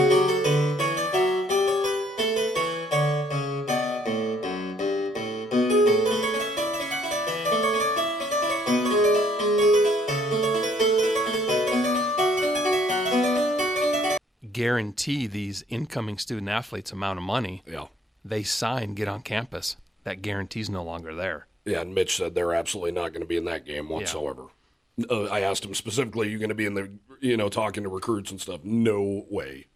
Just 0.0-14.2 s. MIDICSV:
0, 0, Header, 1, 2, 480
1, 0, Start_track
1, 0, Key_signature, 2, "major"
1, 0, Tempo, 696056
1, 69, Time_signature, 4, 2, 24, 8
1, 1510, Tempo, 737101
1, 3909, Key_signature, 3, "major"
1, 3910, Tempo, 700117
1, 9601, End_track
2, 0, Start_track
2, 0, Title_t, "Harpsichord"
2, 0, Program_c, 0, 6
2, 0, Note_on_c, 0, 66, 89
2, 70, Note_on_c, 0, 54, 70
2, 74, Note_off_c, 0, 66, 0
2, 74, Note_on_c, 0, 67, 87
2, 190, Note_off_c, 0, 67, 0
2, 195, Note_on_c, 0, 69, 88
2, 240, Note_off_c, 0, 54, 0
2, 306, Note_on_c, 0, 71, 95
2, 308, Note_on_c, 0, 50, 65
2, 309, Note_off_c, 0, 69, 0
2, 477, Note_off_c, 0, 50, 0
2, 543, Note_off_c, 0, 71, 0
2, 545, Note_on_c, 0, 52, 60
2, 550, Note_on_c, 0, 73, 93
2, 665, Note_off_c, 0, 73, 0
2, 670, Note_on_c, 0, 74, 79
2, 716, Note_off_c, 0, 52, 0
2, 780, Note_on_c, 0, 54, 53
2, 786, Note_off_c, 0, 74, 0
2, 786, Note_on_c, 0, 76, 81
2, 955, Note_off_c, 0, 54, 0
2, 990, Note_off_c, 0, 76, 0
2, 1030, Note_on_c, 0, 55, 63
2, 1038, Note_on_c, 0, 74, 92
2, 1152, Note_off_c, 0, 74, 0
2, 1156, Note_on_c, 0, 73, 81
2, 1269, Note_on_c, 0, 71, 81
2, 1272, Note_off_c, 0, 73, 0
2, 1378, Note_off_c, 0, 55, 0
2, 1503, Note_on_c, 0, 57, 65
2, 1510, Note_on_c, 0, 69, 86
2, 1511, Note_off_c, 0, 71, 0
2, 1623, Note_on_c, 0, 71, 70
2, 1626, Note_off_c, 0, 69, 0
2, 1674, Note_off_c, 0, 57, 0
2, 1742, Note_off_c, 0, 71, 0
2, 1748, Note_on_c, 0, 73, 78
2, 1749, Note_on_c, 0, 52, 60
2, 1921, Note_off_c, 0, 52, 0
2, 1977, Note_off_c, 0, 73, 0
2, 1980, Note_on_c, 0, 50, 58
2, 1984, Note_on_c, 0, 73, 83
2, 2159, Note_off_c, 0, 50, 0
2, 2237, Note_on_c, 0, 49, 57
2, 2411, Note_off_c, 0, 49, 0
2, 2475, Note_off_c, 0, 73, 0
2, 2480, Note_on_c, 0, 47, 55
2, 2485, Note_on_c, 0, 74, 63
2, 2653, Note_off_c, 0, 47, 0
2, 2727, Note_on_c, 0, 45, 53
2, 2897, Note_off_c, 0, 45, 0
2, 2969, Note_on_c, 0, 42, 59
2, 3138, Note_off_c, 0, 42, 0
2, 3206, Note_on_c, 0, 43, 53
2, 3373, Note_off_c, 0, 43, 0
2, 3441, Note_on_c, 0, 45, 59
2, 3611, Note_off_c, 0, 45, 0
2, 3674, Note_on_c, 0, 47, 51
2, 3678, Note_off_c, 0, 74, 0
2, 3796, Note_on_c, 0, 68, 60
2, 3844, Note_off_c, 0, 47, 0
2, 3901, Note_on_c, 0, 45, 61
2, 3906, Note_on_c, 0, 69, 67
2, 3911, Note_off_c, 0, 68, 0
2, 4029, Note_off_c, 0, 69, 0
2, 4035, Note_on_c, 0, 71, 74
2, 4062, Note_off_c, 0, 45, 0
2, 4068, Note_on_c, 0, 57, 47
2, 4152, Note_on_c, 0, 73, 87
2, 4154, Note_off_c, 0, 71, 0
2, 4228, Note_on_c, 0, 61, 42
2, 4239, Note_off_c, 0, 57, 0
2, 4269, Note_on_c, 0, 76, 73
2, 4273, Note_off_c, 0, 73, 0
2, 4387, Note_on_c, 0, 64, 49
2, 4388, Note_on_c, 0, 74, 84
2, 4391, Note_off_c, 0, 76, 0
2, 4399, Note_off_c, 0, 61, 0
2, 4500, Note_on_c, 0, 76, 72
2, 4511, Note_off_c, 0, 74, 0
2, 4544, Note_on_c, 0, 61, 41
2, 4559, Note_off_c, 0, 64, 0
2, 4619, Note_on_c, 0, 78, 84
2, 4628, Note_off_c, 0, 76, 0
2, 4705, Note_on_c, 0, 64, 36
2, 4718, Note_off_c, 0, 61, 0
2, 4748, Note_off_c, 0, 78, 0
2, 4757, Note_on_c, 0, 74, 82
2, 4866, Note_on_c, 0, 52, 43
2, 4870, Note_on_c, 0, 76, 84
2, 4877, Note_off_c, 0, 74, 0
2, 4879, Note_off_c, 0, 64, 0
2, 4991, Note_on_c, 0, 74, 82
2, 4993, Note_off_c, 0, 76, 0
2, 5033, Note_on_c, 0, 57, 45
2, 5039, Note_off_c, 0, 52, 0
2, 5113, Note_off_c, 0, 74, 0
2, 5113, Note_on_c, 0, 73, 81
2, 5186, Note_on_c, 0, 61, 42
2, 5200, Note_off_c, 0, 57, 0
2, 5229, Note_on_c, 0, 74, 83
2, 5233, Note_off_c, 0, 73, 0
2, 5343, Note_on_c, 0, 64, 47
2, 5350, Note_off_c, 0, 74, 0
2, 5350, Note_on_c, 0, 76, 100
2, 5356, Note_off_c, 0, 61, 0
2, 5505, Note_on_c, 0, 61, 45
2, 5514, Note_off_c, 0, 64, 0
2, 5581, Note_on_c, 0, 74, 89
2, 5590, Note_off_c, 0, 76, 0
2, 5657, Note_on_c, 0, 64, 46
2, 5676, Note_off_c, 0, 61, 0
2, 5706, Note_off_c, 0, 74, 0
2, 5708, Note_on_c, 0, 73, 79
2, 5822, Note_on_c, 0, 47, 63
2, 5825, Note_off_c, 0, 64, 0
2, 5826, Note_on_c, 0, 71, 93
2, 5831, Note_off_c, 0, 73, 0
2, 5950, Note_off_c, 0, 71, 0
2, 5952, Note_on_c, 0, 73, 74
2, 5984, Note_off_c, 0, 47, 0
2, 5988, Note_on_c, 0, 56, 40
2, 6075, Note_off_c, 0, 73, 0
2, 6080, Note_on_c, 0, 74, 84
2, 6153, Note_on_c, 0, 64, 52
2, 6162, Note_off_c, 0, 56, 0
2, 6321, Note_on_c, 0, 56, 51
2, 6325, Note_off_c, 0, 64, 0
2, 6442, Note_off_c, 0, 74, 0
2, 6451, Note_on_c, 0, 73, 82
2, 6474, Note_on_c, 0, 68, 46
2, 6489, Note_off_c, 0, 56, 0
2, 6556, Note_on_c, 0, 71, 76
2, 6566, Note_off_c, 0, 73, 0
2, 6634, Note_on_c, 0, 64, 43
2, 6645, Note_off_c, 0, 68, 0
2, 6763, Note_off_c, 0, 71, 0
2, 6792, Note_on_c, 0, 49, 60
2, 6794, Note_on_c, 0, 69, 97
2, 6797, Note_off_c, 0, 64, 0
2, 6952, Note_off_c, 0, 49, 0
2, 6952, Note_on_c, 0, 57, 51
2, 7033, Note_on_c, 0, 73, 86
2, 7039, Note_off_c, 0, 69, 0
2, 7112, Note_on_c, 0, 64, 46
2, 7126, Note_off_c, 0, 57, 0
2, 7158, Note_off_c, 0, 73, 0
2, 7170, Note_on_c, 0, 71, 81
2, 7283, Note_on_c, 0, 57, 62
2, 7286, Note_off_c, 0, 64, 0
2, 7286, Note_on_c, 0, 69, 93
2, 7287, Note_off_c, 0, 71, 0
2, 7405, Note_off_c, 0, 69, 0
2, 7412, Note_on_c, 0, 71, 73
2, 7447, Note_on_c, 0, 64, 48
2, 7451, Note_off_c, 0, 57, 0
2, 7527, Note_off_c, 0, 71, 0
2, 7530, Note_on_c, 0, 73, 95
2, 7603, Note_on_c, 0, 57, 53
2, 7612, Note_off_c, 0, 64, 0
2, 7645, Note_off_c, 0, 73, 0
2, 7653, Note_on_c, 0, 69, 80
2, 7754, Note_on_c, 0, 47, 63
2, 7760, Note_on_c, 0, 71, 87
2, 7762, Note_off_c, 0, 57, 0
2, 7767, Note_off_c, 0, 69, 0
2, 7880, Note_off_c, 0, 71, 0
2, 7883, Note_on_c, 0, 73, 90
2, 7912, Note_off_c, 0, 47, 0
2, 7915, Note_on_c, 0, 59, 51
2, 8001, Note_off_c, 0, 73, 0
2, 8002, Note_on_c, 0, 74, 97
2, 8073, Note_on_c, 0, 62, 48
2, 8085, Note_off_c, 0, 59, 0
2, 8232, Note_on_c, 0, 66, 57
2, 8237, Note_on_c, 0, 76, 101
2, 8241, Note_off_c, 0, 74, 0
2, 8245, Note_off_c, 0, 62, 0
2, 8360, Note_off_c, 0, 76, 0
2, 8364, Note_on_c, 0, 78, 88
2, 8396, Note_on_c, 0, 62, 50
2, 8406, Note_off_c, 0, 66, 0
2, 8485, Note_off_c, 0, 78, 0
2, 8487, Note_on_c, 0, 80, 94
2, 8554, Note_on_c, 0, 66, 48
2, 8569, Note_off_c, 0, 62, 0
2, 8607, Note_off_c, 0, 80, 0
2, 8607, Note_on_c, 0, 76, 100
2, 8718, Note_on_c, 0, 54, 60
2, 8724, Note_on_c, 0, 78, 108
2, 8726, Note_off_c, 0, 76, 0
2, 8728, Note_off_c, 0, 66, 0
2, 8833, Note_on_c, 0, 76, 101
2, 8844, Note_off_c, 0, 78, 0
2, 8872, Note_on_c, 0, 59, 55
2, 8889, Note_off_c, 0, 54, 0
2, 8957, Note_off_c, 0, 76, 0
2, 8957, Note_on_c, 0, 74, 94
2, 9040, Note_on_c, 0, 62, 50
2, 9044, Note_off_c, 0, 59, 0
2, 9196, Note_off_c, 0, 74, 0
2, 9198, Note_on_c, 0, 66, 64
2, 9198, Note_on_c, 0, 78, 106
2, 9206, Note_off_c, 0, 62, 0
2, 9316, Note_off_c, 0, 78, 0
2, 9316, Note_on_c, 0, 74, 96
2, 9354, Note_on_c, 0, 62, 52
2, 9364, Note_off_c, 0, 66, 0
2, 9434, Note_off_c, 0, 74, 0
2, 9434, Note_on_c, 0, 76, 102
2, 9507, Note_on_c, 0, 66, 58
2, 9520, Note_off_c, 0, 62, 0
2, 9549, Note_on_c, 0, 74, 95
2, 9552, Note_off_c, 0, 76, 0
2, 9601, Note_off_c, 0, 66, 0
2, 9601, Note_off_c, 0, 74, 0
2, 9601, End_track
0, 0, End_of_file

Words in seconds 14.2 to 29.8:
guarantee these incoming student athletes amount of money Yeah, they sign get on campus. That guarantee's no longer there. Yeah. And Mitch said they're absolutely not going to be in that game whatsoever. Uh, I asked him specifically, "You going to be in the you know talking to recruits and stuff?" No way.